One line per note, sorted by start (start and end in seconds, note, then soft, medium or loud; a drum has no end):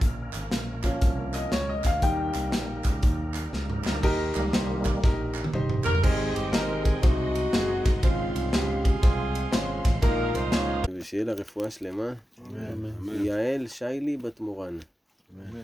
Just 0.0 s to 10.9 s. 0.01 0.29 A#1 loud
0.01 2.01 F3 medium
0.01 3.99 A#3 medium
0.01 2.00 C#4 medium
0.01 3.99 A#4 medium
0.01 kick loud
0.01 closed hi-hat medium
0.33 0.49 G#1 medium
0.33 clap medium
0.33 closed hi-hat medium
0.51 0.94 A#1 medium
0.51 snare loud
0.51 closed hi-hat medium
0.84 1.49 F3 medium
0.84 1.49 A#3 medium
0.84 1.49 C#4 medium
0.84 kick medium
0.84 clap loud
0.84 closed hi-hat medium
1.01 1.45 C2 loud
1.01 kick loud
1.01 snare soft
1.01 closed hi-hat medium
1.34 1.53 D#5 medium
1.34 clap medium
1.34 closed hi-hat medium
1.52 1.80 C#2 medium
1.52 1.70 C#5 medium
1.52 snare loud
1.52 closed hi-hat medium
1.69 1.85 D#5 medium
1.84 2.00 D2 medium
1.84 2.02 F5 medium
1.84 kick medium
1.84 snare soft
1.84 clap medium
1.84 closed hi-hat medium
2.02 2.30 D#2 loud
2.02 3.99 G3 medium
2.02 4.02 G3 medium
2.02 3.99 A#3 medium
2.02 4.01 D#4 medium
2.02 4.00 D#4 medium
2.02 3.31 G5 loud
2.02 kick loud
2.02 closed hi-hat medium
2.34 2.53 C2 medium
2.34 clap medium
2.34 closed hi-hat medium
2.52 2.80 A#1 loud
2.52 snare loud
2.52 closed hi-hat medium
2.84 3.00 C#2 medium
2.84 kick medium
2.84 clap loud
2.84 closed hi-hat medium
3.03 3.46 D#2 loud
3.03 kick loud
3.03 closed hi-hat medium
3.34 clap loud
3.34 closed hi-hat medium
3.53 3.80 C#2 medium
3.53 snare medium
3.70 mid tom medium
3.84 4.01 D2 medium
3.84 snare loud
3.84 clap loud
4.03 4.31 D#2 loud
4.03 4.82 D#3 medium
4.03 4.41 D#4 loud
4.03 4.41 G4 loud
4.03 4.41 A#4 loud
4.03 kick medium
4.03 crash medium
4.35 4.51 C#2 medium
4.35 5.00 D#3 medium
4.35 5.00 G3 medium
4.35 5.00 A#3 medium
4.35 clap loud
4.35 ride medium
4.53 4.96 C2 medium
4.53 4.91 D#4 medium
4.53 4.91 G4 medium
4.53 4.91 C5 loud
4.53 snare loud
4.53 ride medium
4.85 kick medium
4.85 clap loud
4.85 ride medium
5.03 5.46 A#1 loud
5.03 5.41 D#4 medium
5.03 5.41 G4 medium
5.03 5.42 A#4 medium
5.03 kick loud
5.03 snare medium
5.34 clap loud
5.44 high tom medium
5.53 5.81 F#1 medium
5.53 5.91 D#4 medium
5.53 5.91 G4 medium
5.53 5.92 C5 loud
5.53 mid tom medium
5.70 mid tom medium
5.84 6.01 G1 medium
5.84 6.02 A#4 loud
5.84 clap loud
5.84 floor tom loud
5.95 floor tom loud
6.03 6.31 G#1 loud
6.03 6.81 G#2 medium
6.03 6.41 G#3 medium
6.03 8.01 G#3 medium
6.03 6.41 C4 medium
6.03 7.00 C4 medium
6.03 6.41 D#4 medium
6.03 7.00 D#4 medium
6.03 6.41 G4 medium
6.03 6.36 G#4 loud
6.03 6.42 C5 medium
6.03 8.01 D#5 medium
6.03 7.03 G5 medium
6.03 9.98 C6 medium
6.03 kick loud
6.03 crash loud
6.35 6.51 G1 loud
6.35 6.53 G4 loud
6.35 ride medium
6.53 6.96 G#1 loud
6.53 6.91 G#3 medium
6.53 6.91 C4 medium
6.53 6.91 D#4 medium
6.53 6.91 G4 medium
6.53 6.83 A#4 loud
6.53 6.91 A#4 medium
6.53 snare loud
6.53 ride medium
6.84 7.03 G#4 loud
6.84 kick medium
6.84 ride medium
7.02 7.46 C2 loud
7.02 7.81 C3 medium
7.02 7.40 G#3 medium
7.02 7.40 C4 medium
7.02 7.99 D#4 medium
7.02 7.41 D#4 medium
7.02 7.99 F#4 loud
7.02 7.41 F#4 medium
7.02 7.41 C5 medium
7.02 8.02 F#5 medium
7.02 kick loud
7.02 snare soft
7.02 ride medium
7.35 ride medium
7.53 7.80 F#1 loud
7.53 7.90 G#3 medium
7.53 7.91 C4 medium
7.53 7.91 D#4 medium
7.53 7.91 F#4 medium
7.53 7.91 G#4 medium
7.53 snare loud
7.53 ride medium
7.85 8.01 G1 loud
7.85 kick loud
7.85 snare soft
7.85 ride medium
8.03 8.30 G#1 loud
8.03 8.81 G#2 medium
8.03 8.41 C#3 medium
8.03 8.40 G#3 medium
8.03 10.87 G#3 medium
8.03 8.84 C4 medium
8.03 8.99 C#4 medium
8.03 8.53 F4 medium
8.03 8.41 F4 medium
8.03 8.41 C5 medium
8.03 10.87 F5 medium
8.03 kick loud
8.03 ride medium
8.35 8.50 C2 medium
8.35 ride medium
8.53 8.95 C#2 loud
8.53 8.91 C#3 medium
8.53 8.90 G#3 medium
8.53 8.91 F4 medium
8.53 8.91 G4 loud
8.53 8.90 C5 medium
8.53 snare loud
8.53 ride medium
8.85 9.80 C4 medium
8.85 9.80 F4 medium
8.85 9.80 G#4 loud
8.85 kick loud
8.85 ride medium
9.02 9.45 C2 loud
9.02 9.40 G#3 medium
9.02 9.40 C4 medium
9.02 9.40 F4 medium
9.02 9.40 C5 medium
9.02 kick loud
9.02 snare soft
9.02 ride medium
9.35 ride medium
9.52 9.80 G#1 medium
9.52 9.89 G#3 loud
9.52 9.89 C4 medium
9.52 9.90 C#4 medium
9.52 9.90 F4 medium
9.52 9.90 C5 loud
9.52 snare loud
9.52 ride medium
9.85 10.00 A1 medium
9.85 kick loud
9.85 snare soft
9.85 ride medium
10.02 10.30 A#1 loud
10.02 10.80 A#2 medium
10.02 10.39 G#3 medium
10.02 10.39 A#3 medium
10.02 10.34 D#4 medium
10.02 10.40 D#4 medium
10.02 10.87 F4 medium
10.02 10.40 F4 medium
10.02 10.32 A#4 loud
10.02 10.40 A#4 medium
10.02 10.87 A#5 medium
10.02 10.87 D#6 medium
10.02 kick loud
10.02 ride medium
10.35 10.50 C2 medium
10.35 10.87 D#4 medium
10.35 10.87 G#4 medium
10.35 10.84 C5 loud
10.35 ride medium
10.52 10.87 C#2 loud
10.52 10.87 G#3 medium
10.52 10.87 A#3 medium
10.52 10.87 D#4 medium
10.52 10.87 F4 medium
10.52 10.87 C#5 medium
10.52 snare loud
10.52 ride medium
10.84 kick medium
10.84 ride medium